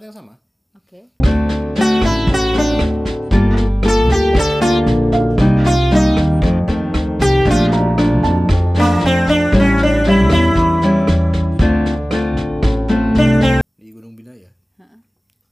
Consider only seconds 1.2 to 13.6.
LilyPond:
<<
  \new Staff \with { instrumentName = "Grand piano" } { \time 4/4 \key d \minor \tempo 4 = 116 r1 | r2. r8 f''8~ | f''8 r2. r8 | r8 bes''4 a''4~ a''16 r4 r16 |
r1 | r1 | }
  \new Staff \with { instrumentName = "Sitar" } { \time 4/4 \key d \minor r4 fis'8 e'8 fis'8 d'8 r4 | r4 a'8 g'8 a'8 f'8 r4 | r8 f'8 ees'8 r2 g'8 | f'8 r2 bes8 c'8 d'8 |
cis'8 d'8 e'8 e'2~ e'8 | r2. d'8 c'8 | }
  \new Staff \with { instrumentName = "Nylon-string guitar" } { \time 4/4 \key d \minor << { <a c' fis'>4 <a c' fis'>4 r8 <a c' fis'>4. | <bes f' a'>8 r8 <bes f' a'>4 r8 <bes f' a'>4. | <g bes ees'>8 r8 <g bes ees'>4 <ees a c'>8 <ees a c'>4. | <f a d'>4 <f a d'>4 r8 <f a d'>4. |
<g cis' e'>4 <g cis' e'>4. <g cis' e'>4. | <a c' f'>8 r8 <a c' f'>4. <a c' f'>4. | } \\ { d2 a,2 | g2 d2 | c2 f,2 | bes,2 f,2 |
a,2 e2 | d2 a,2 | } >> }
  \new Staff \with { instrumentName = "Upright bass" } { \clef bass \time 4/4 \key d \minor d,4. a,,8 a,,4 d,4 | g,,4. d,8 d,4 bes,,4 | c,4. ees,8 f,8 ees,8 d,8 c,8 | bes,,4. f,8 f,4 f,4 |
a,,4. e,8 e,4 e,4 | d,4. a,,8 a,,4 c,4 | }
  \new DrumStaff \with { instrumentName = "Drums" } \drummode { \time 4/4 <bd ss sn>8 sn8 sn8 <bd ss sn>8 <bd sn>8 sn8 <ss sn>8 <bd sn>8 | <bd sn>8 sn8 <ss sn>8 <bd sn>8 <bd ss sn>8 sn8 sn8 <bd sn>8 | <bd ss sn>8 sn8 sn8 <bd ss sn>8 <bd sn>8 sn8 <ss sn>8 <bd sn>8 | <bd sn>8 sn8 <ss sn>8 <bd sn>8 <bd ss sn>8 sn8 sn8 <bd sn>8 |
<bd ss sn>8 sn8 sn8 <bd ss sn>8 <bd sn>8 sn8 <ss sn>8 <bd sn>8 | <bd sn>8 sn8 <ss sn>8 <bd sn>8 <bd ss sn>8 sn8 sn8 <bd sn>8 | }
>>